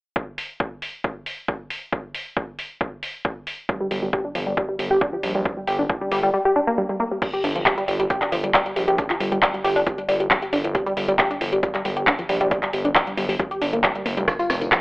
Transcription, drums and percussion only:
0.16 kick
0.38 open hi-hat
0.60 kick
0.82 open hi-hat
1.04 kick
1.26 open hi-hat
1.48 kick
1.70 open hi-hat
1.92 kick
2.15 open hi-hat
2.37 kick
2.59 open hi-hat
2.81 kick
3.03 open hi-hat
3.25 kick
3.47 open hi-hat
3.69 kick
3.91 open hi-hat
4.13 kick
4.35 open hi-hat
4.57 kick
4.79 open hi-hat
5.01 kick
5.23 open hi-hat
5.45 kick
5.67 open hi-hat
5.90 kick
6.12 open hi-hat
7.22 kick, closed hi-hat, crash
7.34 closed hi-hat
7.44 open hi-hat
7.56 closed hi-hat
7.66 kick, clap, closed hi-hat
7.78 closed hi-hat
7.88 open hi-hat
8.00 closed hi-hat
8.10 kick, closed hi-hat
8.22 clap, closed hi-hat
8.32 open hi-hat
8.44 closed hi-hat
8.54 kick, clap, closed hi-hat
8.66 closed hi-hat
8.76 open hi-hat
8.88 closed hi-hat
8.98 kick, closed hi-hat
9.10 clap, closed hi-hat
9.20 open hi-hat
9.32 closed hi-hat
9.42 kick, clap, closed hi-hat
9.54 closed hi-hat
9.65 open hi-hat
9.76 open hi-hat
9.87 kick, closed hi-hat
9.98 closed hi-hat
10.09 open hi-hat
10.20 closed hi-hat
10.31 kick, clap, closed hi-hat
10.42 closed hi-hat
10.53 open hi-hat
10.64 closed hi-hat
10.75 kick, closed hi-hat
10.86 closed hi-hat
10.97 open hi-hat
11.08 closed hi-hat
11.19 kick, clap, closed hi-hat
11.31 closed hi-hat
11.41 open hi-hat
11.53 closed hi-hat
11.63 kick, closed hi-hat
11.75 clap, closed hi-hat
11.85 open hi-hat
11.97 closed hi-hat
12.07 kick, clap, closed hi-hat
12.19 closed hi-hat
12.29 open hi-hat
12.41 closed hi-hat
12.51 kick, closed hi-hat
12.63 clap, closed hi-hat
12.73 open hi-hat
12.85 closed hi-hat
12.95 kick, clap, closed hi-hat
13.07 closed hi-hat
13.17 open hi-hat
13.29 open hi-hat
13.39 kick, closed hi-hat
13.51 closed hi-hat
13.62 open hi-hat
13.73 closed hi-hat
13.84 kick, clap, closed hi-hat
13.95 closed hi-hat
14.06 open hi-hat
14.17 closed hi-hat
14.28 kick, cross-stick, closed hi-hat, tambourine
14.39 closed hi-hat, tambourine
14.50 cross-stick, open hi-hat, tambourine
14.61 closed hi-hat, tambourine
14.72 kick, cross-stick, clap, closed hi-hat, tambourine

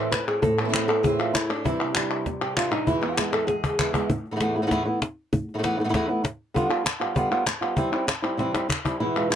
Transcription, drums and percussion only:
0.13 cajon slap, clap
0.28 clap
0.43 cajon bass
0.74 cajon slap, clap
0.89 clap
1.04 cajon bass
1.35 cajon slap, clap
1.50 clap
1.66 cajon bass
1.95 cajon slap, clap
2.11 clap
2.26 cajon bass, cajon slap
2.57 cajon slap, clap
2.72 clap
2.87 cajon bass
3.18 cajon slap, clap
3.33 clap
3.48 cajon slap
3.64 cajon bass
3.79 cajon bass, clap
3.94 cajon bass, clap
4.09 cajon bass
4.26 cajon slap
4.40 cajon slap
4.71 cajon bass, cajon slap
5.02 cajon slap
5.33 cajon bass
5.49 cajon slap
5.64 cajon slap
5.94 cajon bass, cajon slap
6.10 cajon slap
6.25 cajon slap
6.56 cajon bass
6.86 cajon slap, clap
7.01 clap
7.16 cajon bass
7.46 cajon slap, clap
7.62 clap
7.77 cajon bass
7.92 cajon slap
8.08 cajon slap, clap
8.24 clap
8.39 cajon slap
8.55 cajon slap
8.70 cajon bass, clap
8.85 cajon bass, clap
9.32 clap

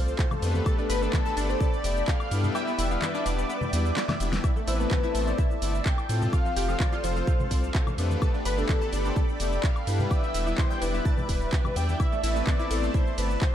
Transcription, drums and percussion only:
0.08 cabasa
0.19 kick, clap, cabasa
0.31 high conga, low conga, cabasa, high woodblock
0.42 open hi-hat, cabasa, high woodblock
0.55 high conga, cabasa
0.66 kick, cabasa, high woodblock
0.79 cabasa
0.90 open hi-hat, cabasa
1.02 cabasa
1.13 kick, clap, high conga, cabasa
1.26 cabasa
1.37 open hi-hat, cabasa
1.50 cabasa
1.61 kick, cabasa
1.73 cabasa
1.84 open hi-hat, cabasa
1.97 cabasa
2.08 kick, clap, cabasa
2.20 cabasa, high woodblock
2.31 open hi-hat, cabasa
2.44 low conga, cabasa, high woodblock
2.55 cabasa, high woodblock
2.68 cabasa
2.79 open hi-hat, cabasa
2.91 cabasa, high woodblock
3.02 clap, high conga, cabasa
3.15 cabasa, high woodblock
3.26 open hi-hat, cabasa
3.38 cabasa
3.50 cabasa
3.61 high conga, low conga, cabasa
3.73 open hi-hat, cabasa
3.86 cabasa
3.97 snare, clap, cabasa
4.08 snare, high conga, low conga, cabasa, high woodblock
4.20 open hi-hat, cabasa, high woodblock
4.32 snare, high conga, cabasa
4.44 kick, cabasa, high woodblock
4.56 cabasa
4.68 open hi-hat, cabasa
4.80 cabasa
4.91 kick, clap, high conga, cabasa
5.04 cabasa
5.15 open hi-hat, cabasa
5.27 cabasa
5.38 kick, cabasa
5.51 cabasa
5.62 open hi-hat, cabasa
5.75 cabasa
5.86 kick, clap, cabasa
5.98 cabasa, high woodblock
6.09 open hi-hat, cabasa
6.22 low conga, cabasa, high woodblock
6.33 kick, cabasa, high woodblock
6.46 cabasa
6.57 open hi-hat, cabasa
6.68 cabasa, high woodblock
6.80 kick, clap, high conga, cabasa
6.93 cabasa, high woodblock
7.04 open hi-hat, cabasa
7.16 cabasa
7.27 kick, cabasa
7.39 high conga, low conga, cabasa
7.51 kick, open hi-hat, cabasa
7.64 cabasa
7.75 kick, clap, cabasa
7.87 high conga, low conga, cabasa, high woodblock
7.98 open hi-hat, cabasa, high woodblock
8.11 high conga, cabasa
8.22 kick, cabasa, high woodblock
8.34 cabasa
8.45 open hi-hat, cabasa
8.58 cabasa
8.69 kick, clap, high conga, cabasa
8.82 cabasa
8.93 open hi-hat, cabasa
9.05 cabasa
9.16 kick, cabasa
9.29 cabasa
9.40 open hi-hat, cabasa
9.52 cabasa
9.63 kick, clap, cabasa
9.76 cabasa, high woodblock
9.87 open hi-hat, cabasa
10.00 low conga, cabasa, high woodblock
10.11 kick, cabasa, high woodblock
10.23 cabasa
10.34 open hi-hat, cabasa
10.46 cabasa, high woodblock
10.58 kick, clap, high conga, cabasa
10.70 cabasa, high woodblock
10.82 open hi-hat, cabasa
10.94 cabasa
11.05 kick, cabasa
11.18 high conga, low conga, cabasa
11.29 kick, open hi-hat, cabasa
11.42 cabasa
11.52 kick, clap, cabasa
11.64 high conga, low conga, cabasa, high woodblock
11.76 open hi-hat, cabasa, high woodblock
11.89 high conga, cabasa
12.00 kick, cabasa, high woodblock
12.12 cabasa
12.24 open hi-hat, ride, cabasa
12.36 cabasa
12.47 kick, clap, high conga, cabasa
12.60 cabasa
12.71 open hi-hat, ride, cabasa
12.83 cabasa
12.94 kick, cabasa
13.07 cabasa
13.18 open hi-hat, ride, cabasa
13.30 cabasa
13.41 kick, clap, cabasa

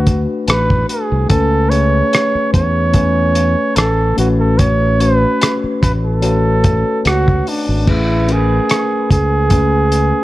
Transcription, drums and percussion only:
0.07 kick, closed hi-hat
0.48 cross-stick, closed hi-hat
0.70 kick
0.89 closed hi-hat
1.30 kick, closed hi-hat
1.72 closed hi-hat
2.13 cross-stick, closed hi-hat
2.54 kick, closed hi-hat
2.94 kick, closed hi-hat
3.35 closed hi-hat
3.76 cross-stick, closed hi-hat
4.18 closed hi-hat
4.59 kick, closed hi-hat
5.00 closed hi-hat
5.41 cross-stick, closed hi-hat
5.83 kick, closed hi-hat
6.22 closed hi-hat
6.64 kick, closed hi-hat
7.05 cross-stick, closed hi-hat
7.28 kick
7.47 open hi-hat
7.87 kick, crash
8.29 closed hi-hat
8.69 cross-stick, closed hi-hat
9.11 kick, closed hi-hat
9.50 kick, closed hi-hat
9.92 closed hi-hat

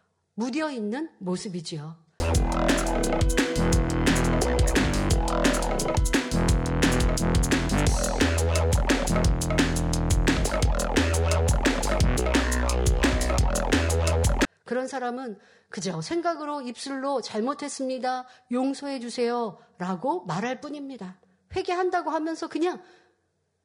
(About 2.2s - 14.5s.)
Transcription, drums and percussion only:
2.35 kick, closed hi-hat, shaker
2.52 closed hi-hat
2.69 snare, closed hi-hat, shaker
2.78 shaker
2.87 closed hi-hat, shaker
2.95 cross-stick
3.04 closed hi-hat, shaker
3.12 cross-stick
3.21 kick, closed hi-hat
3.30 shaker
3.38 snare, closed hi-hat, shaker
3.56 open hi-hat
3.73 kick, closed hi-hat, shaker
3.90 closed hi-hat
4.07 snare, closed hi-hat, shaker
4.16 shaker
4.25 closed hi-hat, shaker
4.33 cross-stick
4.42 closed hi-hat, shaker
4.59 kick, closed hi-hat
4.68 shaker
4.76 snare, closed hi-hat, shaker
4.85 kick
4.93 open hi-hat
5.11 kick, closed hi-hat, shaker
5.28 closed hi-hat
5.45 snare, closed hi-hat, shaker
5.54 shaker
5.62 closed hi-hat, shaker
5.71 cross-stick
5.80 closed hi-hat, shaker
5.88 cross-stick
5.97 kick, closed hi-hat
6.06 shaker
6.14 snare, closed hi-hat, shaker
6.31 open hi-hat
6.49 kick, closed hi-hat, shaker
6.66 closed hi-hat
6.83 snare, closed hi-hat, shaker
6.92 shaker
7.00 kick, closed hi-hat, shaker
7.09 cross-stick
7.18 closed hi-hat, shaker
7.35 kick, closed hi-hat
7.43 shaker
7.52 snare, closed hi-hat, shaker
7.69 open hi-hat
7.78 shaker
7.87 kick, closed hi-hat, crash
8.04 closed hi-hat, shaker
8.21 snare, closed hi-hat
8.38 closed hi-hat, shaker
8.56 cross-stick, closed hi-hat, shaker
8.73 kick, closed hi-hat, shaker
8.90 snare, closed hi-hat
9.07 open hi-hat, shaker
9.16 cross-stick
9.24 kick, closed hi-hat
9.42 closed hi-hat, shaker
9.50 cross-stick
9.59 snare, closed hi-hat
9.76 closed hi-hat, shaker
9.93 closed hi-hat, shaker
10.11 kick, closed hi-hat, shaker
10.28 snare, closed hi-hat
10.37 kick, cross-stick
10.45 open hi-hat, shaker
10.54 cross-stick
10.62 kick, closed hi-hat
10.80 closed hi-hat, shaker
10.97 snare, closed hi-hat
11.14 closed hi-hat, shaker
11.31 cross-stick, closed hi-hat, shaker
11.49 kick, closed hi-hat, shaker
11.66 snare, closed hi-hat
11.83 open hi-hat, shaker
11.92 cross-stick
12.00 kick, closed hi-hat
12.18 closed hi-hat, shaker
12.26 cross-stick
12.35 snare, closed hi-hat
12.52 closed hi-hat, shaker
12.69 closed hi-hat, shaker
12.87 kick, closed hi-hat, shaker
13.04 snare, closed hi-hat
13.12 kick, cross-stick
13.21 open hi-hat, shaker
13.30 cross-stick
13.38 kick, closed hi-hat
13.56 closed hi-hat, shaker
13.73 snare, closed hi-hat
13.90 closed hi-hat, shaker
14.07 cross-stick, closed hi-hat, shaker
14.24 kick, closed hi-hat, shaker
14.42 snare, closed hi-hat

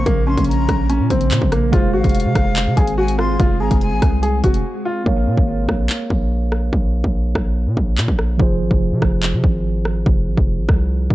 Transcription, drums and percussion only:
0.06 kick, closed hi-hat
0.38 kick, closed hi-hat
0.44 closed hi-hat
0.51 closed hi-hat
0.69 kick, cross-stick, closed hi-hat
0.90 closed hi-hat
1.10 kick, closed hi-hat
1.21 closed hi-hat
1.31 clap, closed hi-hat
1.42 kick
1.52 cross-stick, closed hi-hat
1.73 kick, closed hi-hat
2.04 kick, closed hi-hat
2.09 closed hi-hat
2.15 closed hi-hat
2.20 closed hi-hat
2.35 kick, cross-stick, closed hi-hat
2.56 clap, closed hi-hat
2.77 kick, closed hi-hat
2.87 closed hi-hat
3.08 closed hi-hat
3.19 cross-stick
3.40 kick, closed hi-hat
3.71 kick, closed hi-hat
3.81 closed hi-hat
4.02 kick, cross-stick, closed hi-hat
4.23 closed hi-hat
4.44 kick, closed hi-hat
4.54 closed hi-hat
5.06 kick
5.37 kick
5.69 kick, cross-stick
5.90 clap
6.10 kick
6.52 cross-stick
6.73 kick
7.04 kick
7.35 kick, cross-stick
7.77 kick
7.98 clap
8.08 kick
8.19 cross-stick
8.40 kick
8.71 kick
9.02 kick, cross-stick
9.23 clap
9.44 kick
9.85 cross-stick
10.06 kick
10.37 kick
10.69 kick, cross-stick
11.10 kick

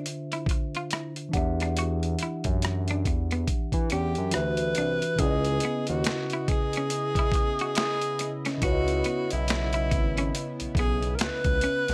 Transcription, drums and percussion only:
0.06 closed hi-hat
0.32 closed hi-hat
0.46 kick, closed hi-hat
0.75 closed hi-hat
0.91 cross-stick, closed hi-hat
1.16 closed hi-hat
1.33 kick, closed hi-hat
1.60 cross-stick, closed hi-hat
1.77 closed hi-hat
2.03 closed hi-hat
2.19 closed hi-hat
2.44 kick, closed hi-hat
2.62 cross-stick, closed hi-hat
2.88 closed hi-hat
3.05 kick, closed hi-hat
3.31 closed hi-hat
3.47 kick, closed hi-hat
3.72 kick, closed hi-hat
3.90 closed hi-hat
4.15 closed hi-hat
4.31 cross-stick, closed hi-hat
4.57 closed hi-hat
4.75 closed hi-hat
5.02 closed hi-hat
5.19 kick, closed hi-hat
5.45 closed hi-hat
5.60 closed hi-hat
5.87 closed hi-hat
6.04 finger snap, snare, closed hi-hat
6.30 closed hi-hat
6.48 kick, closed hi-hat
6.73 closed hi-hat
6.90 closed hi-hat
7.15 kick, closed hi-hat
7.32 kick, closed hi-hat
7.59 closed hi-hat
7.75 finger snap, snare, closed hi-hat
8.01 closed hi-hat
8.19 closed hi-hat
8.45 snare, closed hi-hat
8.62 kick, closed hi-hat
8.88 closed hi-hat
9.04 closed hi-hat
9.31 closed hi-hat
9.48 finger snap, snare, closed hi-hat
9.73 closed hi-hat
9.91 kick, closed hi-hat
10.18 closed hi-hat
10.35 closed hi-hat
10.60 closed hi-hat
10.75 kick, closed hi-hat
11.03 closed hi-hat
11.19 finger snap, snare, closed hi-hat
11.44 kick, closed hi-hat
11.61 closed hi-hat
11.88 snare, closed hi-hat

